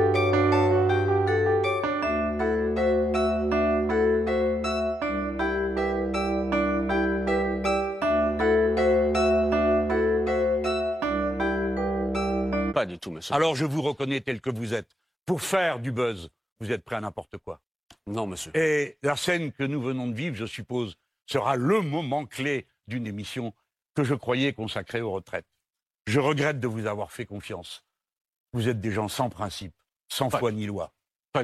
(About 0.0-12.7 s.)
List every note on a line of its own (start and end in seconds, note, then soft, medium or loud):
0.00 1.91 G2 medium
0.00 1.79 F#4 loud
0.00 0.20 G4 medium
0.14 0.39 C#5 medium
0.14 0.29 D6 loud
0.33 0.58 D4 loud
0.52 0.76 C#5 medium
0.52 0.66 A5 loud
0.71 0.95 F#4 medium
0.89 1.14 G4 medium
0.89 1.03 G5 medium
1.08 1.33 G4 medium
1.27 1.52 A4 medium
1.27 1.41 F#5 medium
1.46 1.70 G4 medium
1.64 1.89 C#5 medium
1.64 1.78 D6 medium
1.83 2.01 D4 medium
2.02 4.91 D2 medium
2.02 2.26 D4 medium
2.02 4.79 F#4 medium
2.02 2.27 E5 medium
2.39 2.64 E4 medium
2.39 2.64 A4 medium
2.39 2.53 F#5 medium
2.76 3.01 F#4 medium
2.76 3.01 C5 medium
2.76 2.91 E5 medium
3.14 3.39 F#4 medium
3.14 3.39 E5 medium
3.14 3.29 E6 medium
3.52 3.76 D4 medium
3.52 3.76 E5 medium
3.89 4.14 E4 medium
3.89 4.14 A4 medium
3.89 4.04 F#5 medium
4.27 4.51 F#4 medium
4.27 4.51 C5 medium
4.27 4.41 E5 medium
4.64 4.89 F#4 medium
4.64 4.89 E5 medium
4.64 4.78 E6 medium
5.02 7.90 C2 medium
5.02 5.26 D4 medium
5.02 7.79 E4 medium
5.02 5.26 D5 medium
5.39 5.64 E4 medium
5.39 5.64 G4 medium
5.39 5.53 G5 medium
5.77 6.01 G4 medium
5.77 6.01 B4 medium
5.77 5.91 E5 medium
6.14 6.39 G4 medium
6.14 6.39 D5 medium
6.14 6.28 E6 medium
6.52 6.76 D4 medium
6.52 6.77 D5 loud
6.89 7.14 E4 medium
6.89 7.14 G4 medium
6.89 7.04 G5 medium
7.27 7.51 G4 medium
7.27 7.52 B4 medium
7.27 7.41 E5 medium
7.64 7.89 G4 medium
7.64 7.89 D5 medium
7.64 7.79 E6 loud
8.02 10.91 D2 medium
8.02 8.26 D4 medium
8.02 10.79 F#4 medium
8.02 8.26 E5 loud
8.39 8.64 E4 medium
8.39 8.64 A4 medium
8.39 8.54 F#5 medium
8.77 9.01 F#4 medium
8.77 9.01 C5 medium
8.77 8.91 E5 medium
9.15 9.39 F#4 medium
9.15 9.39 E5 medium
9.15 9.29 E6 loud
9.52 9.76 D4 medium
9.52 9.76 E5 medium
9.90 10.14 E4 medium
9.90 10.14 A4 medium
9.90 10.04 F#5 medium
10.27 10.51 F#4 medium
10.27 10.51 C5 medium
10.27 10.41 E5 medium
10.64 10.89 F#4 medium
10.64 10.89 E5 medium
10.64 10.79 E6 medium
11.02 12.74 C2 medium
11.02 11.26 D4 medium
11.02 12.74 E4 medium
11.02 11.26 D5 medium
11.40 11.64 E4 medium
11.40 11.64 G4 medium
11.40 11.54 G5 medium
11.77 12.01 G4 medium
11.77 12.01 B4 medium
12.15 12.39 G4 medium
12.15 12.39 D5 medium
12.15 12.29 E6 medium
12.53 12.74 D4 medium
12.53 12.74 D5 medium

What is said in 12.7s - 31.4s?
Pas du tout, monsieur. Alors, je vous reconnais tel que vous êtes. Pour faire du buzz, vous êtes prêt à n'importe quoi. Non, monsieur. Et la scène que nous venons de vivre, je suppose, sera le moment clé d'une émission que je croyais consacrée aux retraites. Je regrette de vous avoir fait confiance. Vous êtes des gens sans principe, sans Pas- foi ni loi. Pas